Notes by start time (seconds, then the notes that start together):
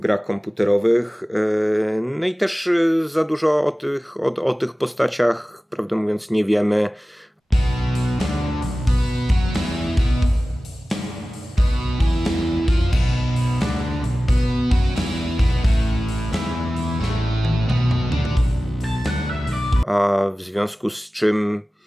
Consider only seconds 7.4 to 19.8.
7.52 B1 B2 B3, kick, open hi-hat
7.95 open hi-hat
8.19 D2 D3 D4, snare, open hi-hat
8.62 B1 B2, open hi-hat
8.87 B2 B3 B4, kick, open hi-hat
9.29 F#2 F#3 F#4, kick, open hi-hat
9.54 E2 E3 E4, snare, open hi-hat
9.97 B1 B2 B3, kick, open hi-hat
10.22 kick, open hi-hat
10.65 open hi-hat
10.90 snare, open hi-hat
11.33 open hi-hat
11.58 B1 B2 B3, kick, open hi-hat
12.00 E2 E3 E4, kick, open hi-hat
12.25 snare, open hi-hat
12.68 F2 F3 F4, kick, snare, open hi-hat
12.92 B1 B2 B3, kick, crash
13.36 open hi-hat
13.61 D2 D3 D4, snare, open hi-hat
14.03 B1 B2, open hi-hat
14.28 B2 B3 B4, kick, open hi-hat
14.71 F#2 F#3 F#4, kick, open hi-hat
14.96 E2 E3 E4, snare, open hi-hat
15.39 B1 B2 B3, kick, snare, open hi-hat
15.64 A1 A2 A3, kick, open hi-hat
16.08 open hi-hat
16.32 E2 E3 E4, snare, open hi-hat
16.76 open hi-hat
17.00 A1 A2 A3, snare
17.45 high tom
17.68 B1 B2 B3, mid tom
17.91 mid tom
18.11 D2 D3 D4, floor tom
18.25 floor tom
18.37 B1, kick, open hi-hat
18.80 A5, open hi-hat
19.05 D2 F#5, snare, open hi-hat
19.30 E5
19.47 B1, open hi-hat
19.53 D5
19.72 B2 B4, kick, open hi-hat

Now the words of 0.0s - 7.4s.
grach komputerowych. E, no i też za dużo o tych, o, o tych postaciach, prawdę mówiąc, nie wiemy,